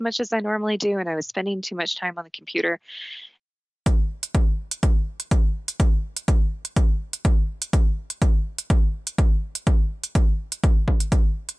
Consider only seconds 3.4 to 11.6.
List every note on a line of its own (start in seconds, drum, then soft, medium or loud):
3.86 kick loud
3.86 closed hi-hat soft
4.23 closed hi-hat medium
4.35 kick loud
4.35 closed hi-hat soft
4.71 closed hi-hat medium
4.83 kick loud
4.83 closed hi-hat soft
5.20 closed hi-hat medium
5.31 kick loud
5.31 closed hi-hat soft
5.68 closed hi-hat medium
5.80 kick loud
5.80 closed hi-hat soft
6.17 closed hi-hat medium
6.28 kick loud
6.28 closed hi-hat soft
6.65 closed hi-hat medium
6.76 kick loud
6.76 closed hi-hat soft
7.13 closed hi-hat medium
7.25 kick loud
7.25 closed hi-hat soft
7.62 closed hi-hat medium
7.73 kick loud
7.73 closed hi-hat soft
8.10 closed hi-hat medium
8.22 kick loud
8.22 closed hi-hat soft
8.58 closed hi-hat medium
8.70 kick loud
8.70 closed hi-hat soft
9.07 closed hi-hat medium
9.18 kick loud
9.18 closed hi-hat soft
9.55 closed hi-hat medium
9.67 kick loud
9.67 closed hi-hat soft
10.04 closed hi-hat medium
10.15 kick loud
10.15 closed hi-hat soft
10.52 closed hi-hat medium
10.64 kick loud
10.64 closed hi-hat soft
10.88 kick medium
11.00 closed hi-hat medium
11.12 kick loud
11.12 closed hi-hat soft
11.49 closed hi-hat medium